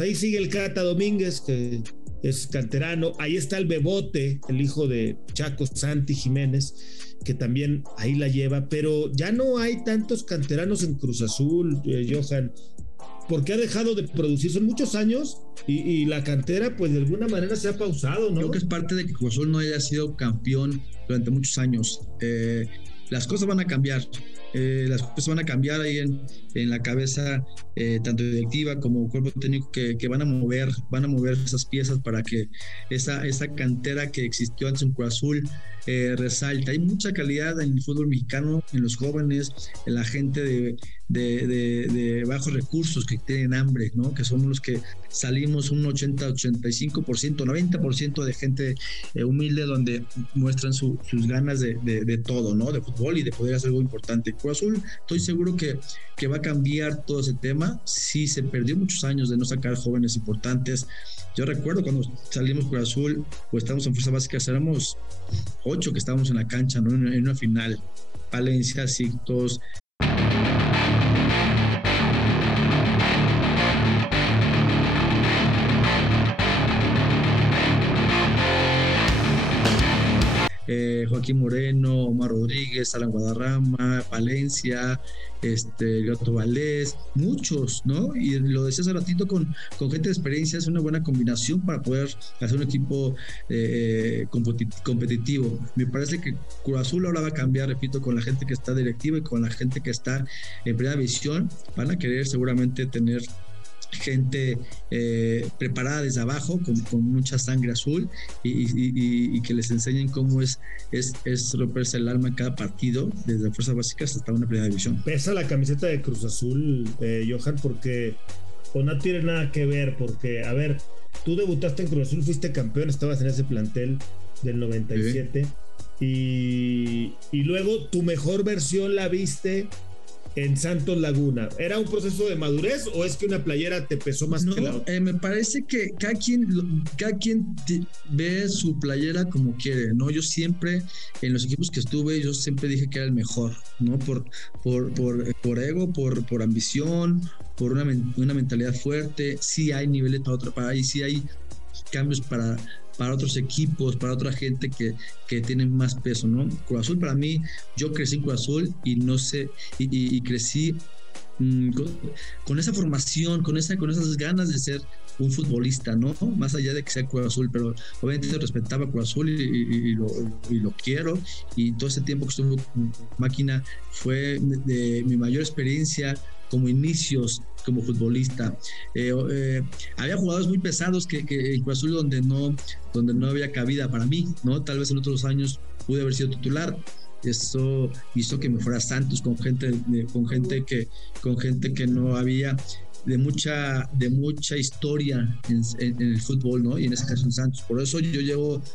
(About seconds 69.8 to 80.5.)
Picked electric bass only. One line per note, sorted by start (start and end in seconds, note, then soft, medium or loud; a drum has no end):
70.01 70.15 D1 medium
70.15 70.29 D1 medium
70.30 70.44 D1 medium
70.46 70.58 D1 medium
70.59 70.72 D1 medium
70.72 70.86 D1 medium
70.87 71.00 D1 medium
71.02 71.15 D1 medium
71.16 71.29 D1 medium
71.30 71.42 A#1 medium
71.42 71.56 D1 medium
71.57 71.70 D1 medium
71.71 muted picked electric bass stroke soft
71.84 71.98 G1 medium
71.98 72.13 D1 medium
72.13 72.26 D1 medium
72.27 72.41 D1 medium
72.43 72.55 D1 medium
72.56 72.68 D1 medium
72.69 72.83 D1 medium
72.85 72.98 D1 medium
72.99 73.13 D1 medium
73.15 73.28 D1 medium
73.29 73.42 D1 medium
73.42 73.55 D1 medium
73.57 73.69 A#1 medium
73.70 73.84 D1 medium
73.84 73.98 D1 medium
74.00 muted picked electric bass stroke soft
74.12 74.26 G1 loud
74.27 74.40 D1 medium
74.41 74.55 D1 medium
74.55 74.69 D1 medium
74.69 74.82 D1 medium
74.83 74.96 D1 medium
74.96 75.10 D1 medium
75.10 75.24 D1 medium
75.24 75.39 D1 medium
75.39 75.53 D1 medium
75.53 75.67 D1 medium
75.69 75.81 D1 medium
75.81 75.94 A#1 loud
75.95 76.08 D1 medium
76.09 76.23 D1 medium
76.25 muted picked electric bass stroke soft
76.39 76.53 G1 loud
76.54 76.67 D1 medium
76.67 76.81 D1 medium
76.82 76.95 D1 medium
76.96 77.09 D1 medium
77.10 77.22 D1 medium
77.23 77.37 D1 medium
77.38 77.51 D1 medium
77.51 77.65 D1 medium
77.67 77.78 D1 medium
77.79 77.92 D1 medium
77.92 78.07 D1 medium
78.08 78.22 A#1 medium
78.23 78.36 D1 medium
78.38 78.90 F1 medium
78.94 79.07 A1 medium
79.08 79.22 D1 medium
79.24 79.37 D1 medium
79.37 79.50 D1 medium
79.52 79.64 D1 medium
79.65 79.78 D1 medium
79.80 79.93 D1 medium
79.94 80.07 D1 medium
80.07 80.21 D1 medium
80.22 80.35 D1 medium
80.36 80.48 A#1 medium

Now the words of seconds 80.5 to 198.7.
eh, Joaquín Moreno, Omar Rodríguez, Alan Guadarrama, Valencia, este, Gato Valdés, muchos, ¿no? Y lo decía hace ratito con, con gente de experiencia, es una buena combinación para poder hacer un equipo eh, competitivo. Me parece que Cruz Azul ahora va a cambiar, repito, con la gente que está directiva y con la gente que está en primera visión, van a querer seguramente tener gente eh, preparada desde abajo, con, mucha sangre azul y, que les enseñen cómo es, es, es romperse el alma en cada partido, desde fuerzas básicas hasta una primera división. Pesa la camiseta de Cruz Azul, eh, Johan, porque o no tiene nada que ver, porque, a ver, tú debutaste en Cruz Azul, fuiste campeón, estabas en ese plantel del 97. Y, y luego tu mejor versión la viste en Santos Laguna? ¿Era un proceso de madurez o es que una playera te pesó más que la otra? Eh, me parece que cada quien, cada quien ve su playera como quiere, ¿no? Yo siempre, en los equipos que estuve, yo siempre dije que era el mejor, ¿no? Por, por, por, por ego, por, por ambición, por una, una mentalidad fuerte. Sí hay niveles para otro país, sí hay cambios para, para otros equipos, para otra gente que, que tienen más peso, ¿no? Cruz Azul para mí, yo crecí en Cruz Azul y no sé, y, crecí mm, con, esa formación, con, esa, con esas ganas de ser un futbolista, ¿no? Más allá de que sea Cruz Azul, pero obviamente respetaba Cruz Azul y, lo, y, lo, quiero. Y todo ese tiempo que estuve con máquina fue de mi mayor experiencia como inicios como futbolista. Eh, eh, había jugadores muy pesados que, que en Cruz Azul donde no, donde no había cabida para mí, ¿no? Tal vez en otros años pude haber sido titular. Eso hizo que me fuera Santos con gente, con gente que, con gente que no había de mucha, de mucha historia en, el fútbol, ¿no? Y en ese caso en Santos. Por eso yo llevo